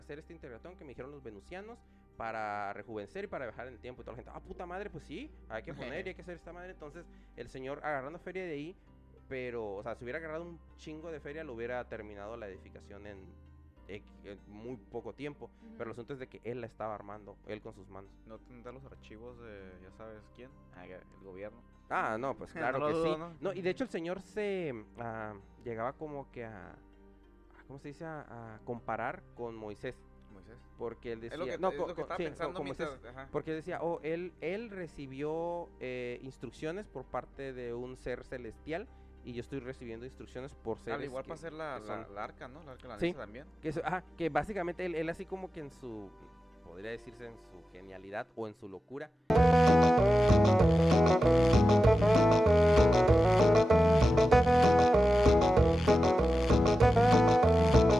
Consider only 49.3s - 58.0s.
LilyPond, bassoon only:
\new Staff \with { instrumentName = "Bassoon" } { \clef bass \time 4/4 \key e \major \tempo 4 = 193 b8 b4. gis4. fis8 | e8 e8 gis8 fis8 e4 r8 gis8 | a8 a4. gis4. fis8 | e8 fis8 gis8 a8 a4 r8 a8 |
b8 b4. gis4. fis8 | e8 r8 gis8 fis8 e4 r8 gis8 | b8 b4. a4 a8 gis8 | }